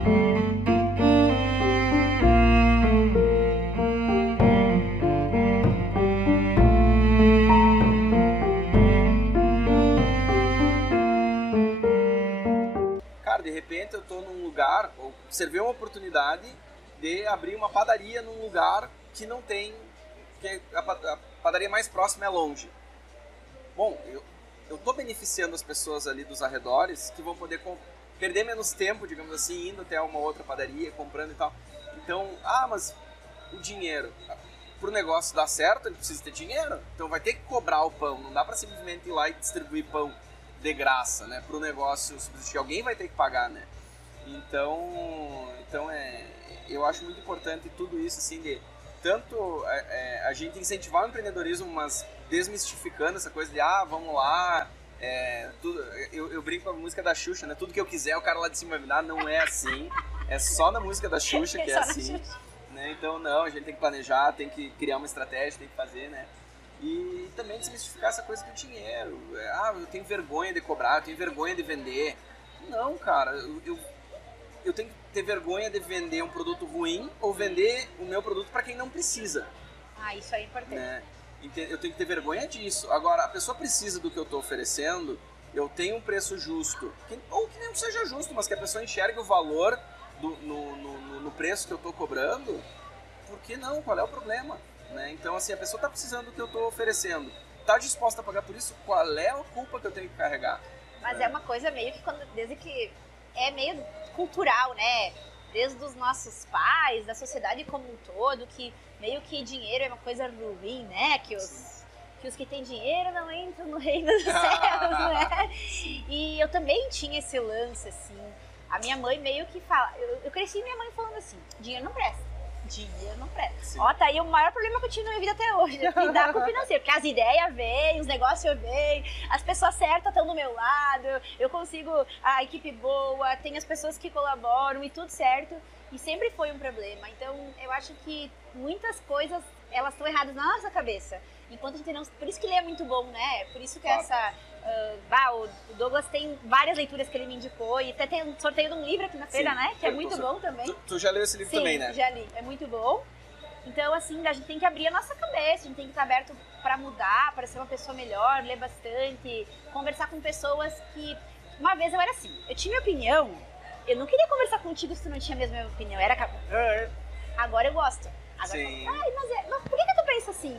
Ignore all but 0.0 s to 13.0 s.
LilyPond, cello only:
\new Staff \with { instrumentName = "Cello" } { \time 7/8 \key g \minor \tempo 4 = 97 g8 a8 bes8 d'8 c'4. | bes4 a8 f4 bes4 | g8 f8 d8 g8 f8 g4 | a2~ a8 f4 |
g8 a8 bes8 d'8 c'4. | bes4 a8 g4. r8 | }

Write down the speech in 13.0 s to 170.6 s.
Cara, de repente eu tô num lugar, observei uma oportunidade de abrir uma padaria num lugar que não tem, que a padaria mais próxima é longe. Bom, eu, eu tô beneficiando as pessoas ali dos arredores que vão poder perder menos tempo, digamos assim, indo até uma outra padaria, comprando e tal. Então, ah, mas o dinheiro, para o negócio dar certo, ele precisa ter dinheiro. Então vai ter que cobrar o pão. Não dá para simplesmente ir lá e distribuir pão de graça, né? Para o negócio subsistir, alguém vai ter que pagar, né? Então, então é, eu acho muito importante tudo isso, assim, de tanto é, é, a gente incentivar o empreendedorismo, mas desmistificando essa coisa de, ah, vamos lá, é, tudo, eu, eu, brinco com a música da Xuxa, né? Tudo que eu quiser, o cara lá de cima vai me dar, não é assim. É só na música da Xuxa que é assim. Né? Então, não, a gente tem que planejar, tem que criar uma estratégia, tem que fazer, né? E também desmistificar essa coisa do dinheiro. É, ah, eu tenho vergonha de cobrar, eu tenho vergonha de vender. Não, cara, eu, eu, eu tenho que ter vergonha de vender um produto ruim ou vender o meu produto para quem não precisa. Ah, isso é importante. Né? Eu tenho que ter vergonha disso. Agora, a pessoa precisa do que eu estou oferecendo, eu tenho um preço justo. Ou que não seja justo, mas que a pessoa enxergue o valor do, no, no, no preço que eu estou cobrando. Por que não? Qual é o problema? Né? Então, assim, a pessoa está precisando do que eu estou oferecendo. Está disposta a pagar por isso? Qual é a culpa que eu tenho que carregar? Mas é, é uma coisa meio que, quando, desde que é meio cultural, né? Desde os nossos pais, da sociedade como um todo, que meio que dinheiro é uma coisa ruim, né? Que os, que os que têm dinheiro não entram no reino dos céus, né? E eu também tinha esse lance, assim. A minha mãe meio que fala. Eu, eu cresci minha mãe falando assim: dinheiro não presta dinheiro não presta. Ó, tá aí o maior problema que eu tive na minha vida até hoje. Lidar com o financeiro. Porque as ideias vêm, os negócios vêm, as pessoas certas estão do meu lado, eu consigo a equipe boa, tem as pessoas que colaboram e tudo certo. E sempre foi um problema. Então, eu acho que muitas coisas, elas estão erradas na nossa cabeça. Enquanto a gente não... Por isso que ele é muito bom, né? Por isso que claro. essa... Uh, bah, o Douglas tem várias leituras que ele me indicou e até tem um sorteio de um livro aqui na feira, Sim, né? Que é muito bom também. Tu, tu, já leu esse livro Sim, também, né? já li. É muito bom. Então, assim, a gente tem que abrir a nossa cabeça, a gente tem que estar aberto para mudar, para ser uma pessoa melhor, ler bastante, conversar com pessoas que. Uma vez eu era assim, eu tinha opinião, eu não queria conversar contigo se tu não tinha a mesma opinião. Era. Agora eu gosto. Agora Sim. Ai, mas, é, mas por que, que tu pensa assim?